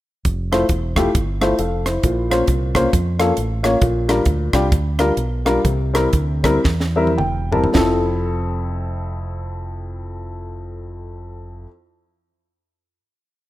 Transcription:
0.25 fingered electric bass F1, kick, closed hi-hat
0.52 upright piano A3 E4 F4 C5, cross-stick, closed hi-hat
0.69 fingered electric bass E1, kick, closed hi-hat
0.96 upright piano A3 E4 F4 G4, kick, cross-stick, closed hi-hat
1.15 fingered electric bass G1, kick, closed hi-hat
1.41 upright piano A3 E4 F4 C5, cross-stick, closed hi-hat
1.59 fingered electric bass F1, upright piano A4 F5, closed hi-hat
1.86 upright piano E4 C5, cross-stick, closed hi-hat
2.03 fingered electric bass A#1, upright piano A#2, kick, closed hi-hat
2.30 upright piano A#3 C#4 F4 C5, cross-stick, closed hi-hat
2.48 fingered electric bass C2, kick, closed hi-hat
2.75 upright piano A#3 C#4 F4 C5, kick, cross-stick, closed hi-hat
2.93 fingered electric bass F2, kick, closed hi-hat
3.19 upright piano A#3 C#4 F4 A4, cross-stick, closed hi-hat
3.37 fingered electric bass A1, closed hi-hat
3.63 upright piano A#3 C#4 F4 C#5, cross-stick, closed hi-hat
3.81 fingered electric bass A#1, upright piano A#2, kick, closed hi-hat
4.08 upright piano G3 D4 F4 A#4, cross-stick, closed hi-hat
4.25 fingered electric bass D2, kick, closed hi-hat
4.53 fingered electric bass C2, upright piano G3 D4 F4 G4, kick, cross-stick, closed hi-hat
4.72 fingered electric bass D2, kick, closed hi-hat
4.99 upright piano G3 D4 F4 A#4, cross-stick, closed hi-hat
5.17 fingered electric bass B1, closed hi-hat
5.45 upright piano G3 D4 F4 A#4, cross-stick, closed hi-hat
5.65 fingered electric bass C2, upright piano C3, kick, closed hi-hat
5.93 upright piano G3 C4 E4 A#4, cross-stick, closed hi-hat
6.13 fingered electric bass D2, kick, closed hi-hat
6.44 upright piano G3 C4 E4 A#4, kick, cross-stick, closed hi-hat
6.64 fingered electric bass E2, kick, snare
6.80 snare
6.96 upright piano G3 C4 E4 A#4 E5
7.07 high tom
7.18 fingered electric bass E1, upright piano G5, mid tom
7.51 upright piano G3 C4 E4 A#4 A5, floor tom
7.64 floor tom
7.72 fingered electric bass F1, upright piano F2 F3 C4 E4, kick, snare
7.77 upright piano A4

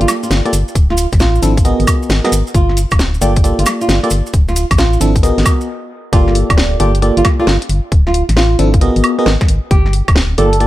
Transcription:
Already playing: fm electric piano A#3 F4 G4 A4 D5
0.01 fm bass G1, nylon-string guitar F4, closed hi-hat
0.08 snare, open hi-hat, high woodblock, maracas
0.23 nylon-string guitar F4, maracas
0.31 fm bass G1, snare, maracas
0.46 fm electric piano A#3 F4 G4 A4 D5, closed hi-hat
0.53 fm bass G1, open hi-hat, maracas
0.68 maracas
0.75 fm bass D1, kick, closed hi-hat, maracas
0.90 nylon-string guitar F4, snare
0.97 open hi-hat, maracas
1.12 fm bass A1, kick, snare, closed hi-hat, maracas
1.19 nylon-string guitar F4, snare, maracas
1.35 maracas
1.42 fm bass G#1, fm electric piano F3 C4 D4 E4 A4, open hi-hat, maracas
1.57 kick, closed hi-hat, maracas
1.65 fm electric piano B3 F#4 G#4 A#4 D#5, closed hi-hat, maracas
1.80 fm bass G#1, open hi-hat
1.87 kick, open hi-hat, high woodblock, maracas
2.03 maracas
2.10 fm bass G#1, snare, maracas
2.24 fm electric piano B3 F#4 G#4 A#4 D#5, snare, closed hi-hat
2.32 fm bass G#1, open hi-hat, maracas
2.47 maracas
2.54 fm bass G1, nylon-string guitar F4, kick, closed hi-hat, maracas
2.69 snare
2.77 open hi-hat, maracas
2.91 fm bass D1, kick, snare, closed hi-hat, high woodblock, maracas
2.99 snare, maracas
3.14 maracas
3.21 fm bass G1, fm electric piano A#3 F4 G4 A4 D5, nylon-string guitar G4, open hi-hat, maracas
3.36 kick, closed hi-hat, maracas
3.44 fm electric piano A#3 F4 G4 A4 D5, closed hi-hat, maracas
3.59 fm bass G1, nylon-string guitar F4, closed hi-hat
3.66 snare, open hi-hat, high woodblock, maracas
3.81 nylon-string guitar F4, maracas
3.89 fm bass G1, snare, maracas
4.04 fm electric piano A#3 F4 G4 A4 D5, closed hi-hat
4.10 fm bass G1, open hi-hat, maracas
4.26 maracas
4.34 fm bass D1, kick, closed hi-hat, maracas
4.48 nylon-string guitar F4, snare, maracas
4.56 open hi-hat, maracas
4.71 fm bass A1, kick, snare, closed hi-hat, high woodblock, maracas
4.78 nylon-string guitar F4, snare, closed hi-hat, maracas
4.93 maracas
5.01 fm bass G#1, fm electric piano F3 C4 D4 E4 A4, open hi-hat, maracas
5.16 kick, closed hi-hat, maracas
5.23 fm electric piano B3 F#4 G#4 A#4 D#5, closed hi-hat, maracas
5.38 fm bass G#1, snare, open hi-hat
5.46 kick, open hi-hat, high woodblock, maracas
5.61 maracas
6.13 fm bass G1, fm electric piano A#3 F4 G4 A4 D5, nylon-string guitar F4, kick, closed hi-hat
6.28 snare
6.35 open hi-hat
6.50 fm bass D1, kick, snare, closed hi-hat, high woodblock
6.58 snare
6.80 fm bass G1, fm electric piano A#3 F4 G4 A4 D5, nylon-string guitar G4, open hi-hat
6.95 closed hi-hat
7.02 fm electric piano A#3 F4 G4 A4 D5, closed hi-hat
7.17 fm bass G1, nylon-string guitar F4, closed hi-hat
7.25 kick, snare, open hi-hat, high woodblock
7.39 fm electric piano A#3 F4 G4 A4 D5, nylon-string guitar F4
7.47 fm bass G1, snare
7.62 closed hi-hat
7.69 fm bass G1, open hi-hat
7.92 fm bass D1, kick, closed hi-hat
8.07 nylon-string guitar F4, snare
8.14 open hi-hat
8.29 fm bass A1, snare, closed hi-hat
8.36 nylon-string guitar F4, snare
8.59 fm bass G#1, fm electric piano F3 C4 D4 E4 A4, open hi-hat
8.74 kick, closed hi-hat
8.81 fm electric piano B3 F#4 G#4 A#4 D#5, closed hi-hat
8.96 fm bass G#1, open hi-hat
9.04 open hi-hat, high woodblock
9.19 fm electric piano B3 F#4 G#4 A#4 D#5
9.26 fm bass G#1, snare
9.41 kick, snare, closed hi-hat
9.48 fm bass G#1, open hi-hat
9.71 fm bass G1, nylon-string guitar G4, kick, closed hi-hat
9.86 snare
9.93 open hi-hat
10.08 fm bass D1, kick, snare, closed hi-hat, high woodblock
10.16 snare
10.38 fm bass G1, fm electric piano A#3 F4 G4 A4 D5, nylon-string guitar A4, open hi-hat
10.53 closed hi-hat
10.60 fm electric piano A#3 F4 G4 A4 D5, closed hi-hat

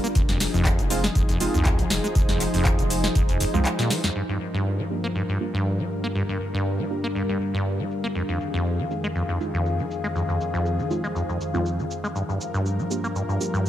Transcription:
Already playing: analog synth pad G3 F4 A#4, ambient pad D4 G4 A#4
0.04 acid bass A#3, cabasa
0.15 sub bass F1, acid bass F2, analog synth pad F3 D#4 G#4, ambient pad D#4, kick, closed hi-hat, cabasa
0.29 acid bass F2, snare, closed hi-hat, cabasa
0.36 ambient pad C5
0.40 snare, open hi-hat, cabasa
0.46 ambient pad G#4
0.54 sub bass F1, acid bass F2, cabasa
0.65 kick, clap, closed hi-hat, cabasa
0.79 sub bass F1, acid bass F3, closed hi-hat, cabasa
0.90 synth stab G#3 C4 D#4 F4, open hi-hat, cabasa
1.04 acid bass G#3, snare, closed hi-hat, cabasa
1.15 sub bass F1, acid bass F2, kick, closed hi-hat, cabasa
1.29 acid bass F2, closed hi-hat, cabasa
1.40 synth stab G#3 C4 D#4 F4, open hi-hat, cabasa
1.54 sub bass C2, acid bass F2, cabasa
1.65 kick, clap, closed hi-hat, cabasa
1.79 acid bass F3, closed hi-hat, cabasa
1.90 sub bass F1, snare, open hi-hat, cabasa
2.04 acid bass G#3, cabasa
2.15 sub bass F1, acid bass F2, kick, closed hi-hat, cabasa
2.29 acid bass F2, snare, closed hi-hat, cabasa
2.40 clap, open hi-hat, cabasa
2.54 sub bass F1, acid bass F2, open hi-hat, cabasa
2.65 kick, clap, closed hi-hat, cabasa
2.79 sub bass F1, acid bass F3, closed hi-hat, cabasa
2.90 open hi-hat, cabasa
3.04 acid bass G#3, snare, cabasa
3.15 sub bass F1, acid bass F2, kick, closed hi-hat, cabasa
3.29 acid bass F2, closed hi-hat, cabasa
3.40 acid bass F2, open hi-hat, cabasa
3.54 sub bass C2, acid bass F2, synth stab G#3 C4 D#4 F4, cabasa
3.65 clap, closed hi-hat, cabasa
3.79 acid bass A#2, snare, closed hi-hat, cabasa
3.90 acid bass F3, snare, open hi-hat, cabasa
4.04 acid bass F2, snare, closed hi-hat, cabasa
4.15 analog synth pad G2 F3 A#4, acid bass G2, ambient pad D4
4.22 ambient pad G4
4.29 acid bass G2, ambient pad F5, cabasa
4.53 acid bass G2, ambient pad A#4
4.66 cabasa
4.79 acid bass G3
4.90 synth stab A#3 D4 F4 G4, cabasa
5.04 acid bass A#3
5.15 acid bass G2
5.29 acid bass G2
5.40 synth stab A#3 D4 F4 G4, cabasa
5.54 acid bass G2
5.66 cabasa
5.79 acid bass G3
5.91 cabasa
6.04 acid bass A#3
6.15 acid bass G2, analog synth pad G3
6.29 acid bass G2
6.41 cabasa
6.54 acid bass G2
6.66 cabasa
6.79 acid bass G3, cabasa
6.90 synth stab A#3 D4 F4 G4, cabasa
7.04 acid bass A#3
7.15 acid bass G2, cabasa
7.29 acid bass G2
7.41 cabasa
7.54 acid bass G2
7.66 cabasa
7.79 acid bass G3, cabasa
7.91 cabasa
8.04 acid bass A#3
8.15 acid bass F2, analog synth pad F2 D#3 G#4, ambient pad D#4, cabasa
8.29 acid bass F2, cabasa
8.39 ambient pad C5, cabasa
8.43 ambient pad G#4
8.54 acid bass F2, cabasa
8.66 cabasa
8.79 acid bass F3, cabasa
8.90 synth stab G#3 C4 D#4 F4, cabasa
9.04 acid bass G#3, cabasa
9.15 acid bass F2, cabasa
9.29 acid bass F2, cabasa
9.40 synth stab G#3 C4 D#4 F4, cabasa
9.54 acid bass F2, cabasa
9.66 cabasa
9.79 acid bass F3, cabasa
9.91 cabasa
10.04 acid bass G#3, cabasa
10.15 acid bass F2, cabasa
10.29 acid bass F2, cabasa
10.41 cabasa
10.54 acid bass F2, cabasa
10.66 cabasa
10.79 acid bass F3, cabasa
10.90 synth stab G#3 C4 D#4 F4, cabasa
11.04 acid bass G#3, cabasa
11.15 acid bass F2, cabasa
11.29 acid bass F2, cabasa
11.41 cabasa
11.54 acid bass F2, synth stab G#3 C4 D#4 F4, cabasa
11.66 cabasa
11.79 acid bass F3, cabasa
11.91 cabasa
12.04 acid bass G#3, cabasa
12.15 acid bass G2, analog synth pad G2 F3 A#4, ambient pad D4, cabasa
12.29 acid bass G2, cabasa
12.41 cabasa
12.54 acid bass G2, ambient pad G4, cabasa
12.66 ambient pad A#4, cabasa
12.79 acid bass G3, cabasa
12.90 synth stab A#3 D4 F4 G4, cabasa
13.04 acid bass A#3, cabasa
13.15 acid bass G2, cabasa
13.29 acid bass G2, cabasa
13.40 synth stab A#3 D4 F4 G4, cabasa
13.54 acid bass G2, cabasa

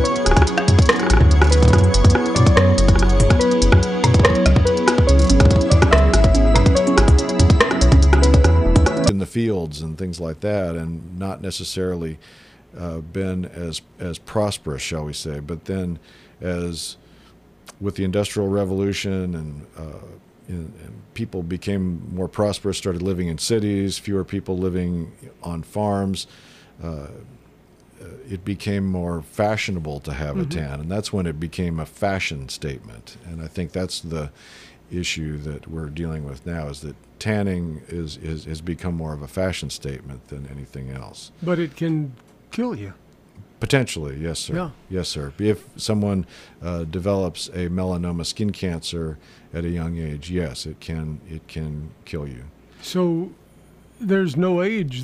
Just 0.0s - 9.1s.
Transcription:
Already playing: analog synth pad F#3 B3 E4 G#4, synth texture C#4 C#5
0.04 synth keys C#5, closed hi-hat
0.16 closed hi-hat
0.25 analog synth bass D1, synth keys G#4, cross-stick, closed hi-hat
0.31 cross-stick
0.37 analog synth bass D2, kick, cross-stick, closed hi-hat
0.42 cross-stick
0.47 closed hi-hat
0.58 cross-stick, closed hi-hat
0.68 analog synth bass F#2, closed hi-hat, mid tom
0.79 kick, closed hi-hat
0.82 closed hi-hat
0.86 cross-stick, closed hi-hat
0.89 closed hi-hat
0.92 closed hi-hat
0.96 cross-stick, closed hi-hat
0.99 cross-stick, closed hi-hat
1.06 cross-stick
1.10 analog synth bass A1, cross-stick, closed hi-hat
1.13 cross-stick
1.17 analog synth bass D2, cross-stick, mid tom
1.31 closed hi-hat
1.42 cross-stick, closed hi-hat
1.44 closed hi-hat
1.47 closed hi-hat
1.50 synth keys B4, closed hi-hat
1.52 closed hi-hat
1.55 closed hi-hat
1.57 closed hi-hat
1.60 kick, closed hi-hat
1.63 kick, closed hi-hat
1.68 kick, closed hi-hat
1.70 analog synth bass F#2, kick
1.73 kick, cross-stick, closed hi-hat
1.76 kick
1.78 kick, closed hi-hat
1.81 kick, closed hi-hat
1.94 analog synth bass F#1, closed hi-hat
2.04 analog synth bass F#2, kick, closed hi-hat
2.10 closed hi-hat
2.15 cross-stick
2.26 closed hi-hat
2.35 analog synth bass B2, synth keys D5, closed hi-hat, mid tom
2.46 kick, closed hi-hat
2.56 analog synth bass F#2, synth keys C#5, cross-stick, closed hi-hat
2.78 analog synth bass F#1, closed hi-hat
2.88 kick, cross-stick, closed hi-hat
2.96 cross-stick, closed hi-hat
3.03 cross-stick
3.09 closed hi-hat
3.20 closed hi-hat, mid tom
3.30 kick, cross-stick, closed hi-hat
3.39 synth keys B4, closed hi-hat
3.51 closed hi-hat
3.62 analog synth bass F#1, closed hi-hat
3.72 analog synth bass F#2, kick, cross-stick
3.83 closed hi-hat
4.04 analog synth bass B2, cross-stick, closed hi-hat, mid tom
4.14 kick, closed hi-hat
4.20 synth keys C#5, kick
4.25 kick, cross-stick, closed hi-hat
4.30 kick
4.35 closed hi-hat
4.46 analog synth bass C#2, cross-stick, closed hi-hat
4.56 kick, mid tom
4.65 synth keys B4, closed hi-hat
4.77 closed hi-hat
4.86 synth keys B4, cross-stick, closed hi-hat
4.98 kick
5.07 analog synth bass C#2, synth pluck C#4, synth texture E4 E5, synth keys C#5, closed hi-hat
5.19 synth pluck C#5, closed hi-hat
5.22 closed hi-hat
5.24 closed hi-hat
5.27 closed hi-hat
5.30 analog synth bass G#1, synth pluck C#4, closed hi-hat
5.40 analog synth bass C#2, synth pluck C#4, kick, cross-stick, closed hi-hat
5.45 kick
5.51 synth pluck C#4, kick, closed hi-hat
5.56 kick
5.61 synth pluck C#4, closed hi-hat
5.70 analog synth bass E2, synth pluck C#5, synth keys D5, closed hi-hat, mid tom
5.82 synth pluck C#4, kick, cross-stick, closed hi-hat
5.91 analog synth bass C#2, synth keys E5, cross-stick, closed hi-hat
5.98 closed hi-hat
6.03 synth pluck C#4
6.14 analog synth bass G#1, synth pluck C#4, cross-stick, closed hi-hat
6.24 synth pluck C#5, kick, closed hi-hat
6.34 synth pluck C#4, closed hi-hat
6.45 synth pluck C#4
6.54 synth pluck C#4, synth keys B4, cross-stick, closed hi-hat, mid tom
6.66 synth pluck C#4, kick, closed hi-hat
6.75 synth keys C#5, synth pluck C#5, closed hi-hat
6.87 synth pluck C#4, closed hi-hat
6.96 analog synth bass G#1, synth pluck C#4, synth keys G#4, cross-stick, closed hi-hat
7.08 analog synth bass C#2, synth pluck C#4, kick, closed hi-hat
7.19 synth pluck C#4, closed hi-hat
7.29 synth pluck C#5, closed hi-hat
7.39 analog synth bass E2, synth pluck C#4, closed hi-hat, mid tom
7.50 synth pluck C#4, kick, closed hi-hat
7.60 synth pluck C#4, cross-stick, closed hi-hat
7.71 synth pluck C#4, cross-stick, closed hi-hat
7.81 analog synth bass B1, synth pluck C#5, closed hi-hat
7.92 analog synth bass C#2, synth pluck C#4, kick, closed hi-hat, mid tom
8.02 synth pluck C#4, closed hi-hat
8.13 synth pluck C#4, cross-stick, closed hi-hat
8.22 synth pluck C#4, synth keys B4, closed hi-hat
8.34 synth pluck C#5, kick, closed hi-hat
8.44 analog synth bass E2, analog synth pad E3, synth pluck C#4, cross-stick, closed hi-hat
8.55 analog synth pad A3, synth pluck C#4
8.65 analog synth bass E1, synth pluck D4
8.76 analog synth bass E2, synth pluck C#4, kick, closed hi-hat
8.86 synth pluck C#5, cross-stick, closed hi-hat
8.97 synth pluck C#4, closed hi-hat
9.04 synth keys D5, closed hi-hat

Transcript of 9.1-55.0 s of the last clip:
in the fields and things like that, and not necessarily uh, been as as prosperous, shall we say. But then, as with the Industrial Revolution and, uh, and, and people became more prosperous, started living in cities, fewer people living on farms. Uh, uh, it became more fashionable to have a tan, and that's when it became a fashion statement. And I think that's the issue that we're dealing with now is that tanning is, is has become more of a fashion statement than anything else. But it can kill you. Potentially, yes, sir. Yeah. Yes, sir. If someone uh, develops a melanoma skin cancer at a young age, yes, it can it can kill you. So there's no age